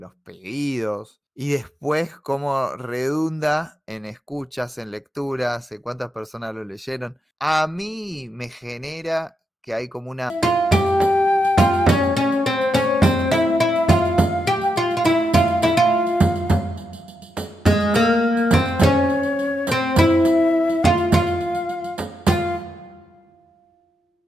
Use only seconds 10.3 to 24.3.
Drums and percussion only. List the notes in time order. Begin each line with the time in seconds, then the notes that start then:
10.43 riq, frame drum
10.71 riq, frame drum
10.86 riq
11.00 riq, frame drum
11.45 riq
11.57 riq, frame drum
11.73 riq
11.86 riq, frame drum
12.03 riq
12.17 riq
12.32 riq
12.47 riq
12.61 riq
12.74 riq, frame drum
13.02 riq, frame drum
13.19 riq
13.31 riq, frame drum
13.76 riq
13.88 riq, frame drum
14.05 riq
14.18 riq, frame drum
14.47 riq
14.61 riq
14.76 riq
14.91 riq
15.05 riq, frame drum
15.33 riq, frame drum
15.48 riq
15.62 riq, frame drum
16.07 riq
16.20 riq, frame drum
16.36 riq
16.50 riq, frame drum
16.77 riq
16.93 riq
17.08 riq
17.22 riq
17.37 riq, frame drum
17.65 riq, frame drum
17.80 riq
17.94 riq, frame drum
18.37 riq
18.51 riq, frame drum
18.66 riq
18.79 riq, frame drum
19.10 riq
19.23 riq
19.39 riq
19.67 riq, frame drum
19.96 riq, frame drum
20.11 riq
20.25 riq
20.69 riq
20.84 frame drum
20.98 riq
21.12 riq, frame drum
21.27 riq
21.41 riq
21.55 riq
21.69 riq
21.84 riq
21.98 riq, frame drum
22.27 riq, frame drum